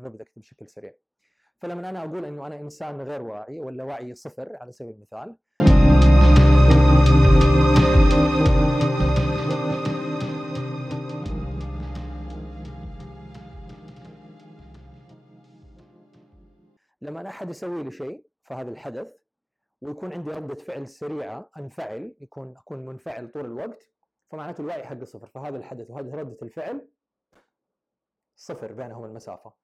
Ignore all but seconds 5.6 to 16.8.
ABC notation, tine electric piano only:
X:1
M:4/4
L:1/16
Q:"Swing 16ths" 1/4=86
K:Cm
V:1 name="Tine electric piano" clef=bass
[E,CD]6 [E,CD]4 z4 [E,CD]2 | [E,CD]6 [E,CD]4 z4 [E,CD]2 | [E,F,A,]6 [E,F,A,]4 z4 [E,F,A,]2 | [E,F,A,]6 [F,A,E]4 [F,A,F] [F,A,D]4- [F,A,D] |]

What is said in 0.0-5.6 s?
نبذة كذا بشكل سريع. فلما أنا أقول إنه أنا إنسان غير واعي ولا وعي صفر على سبيل المثال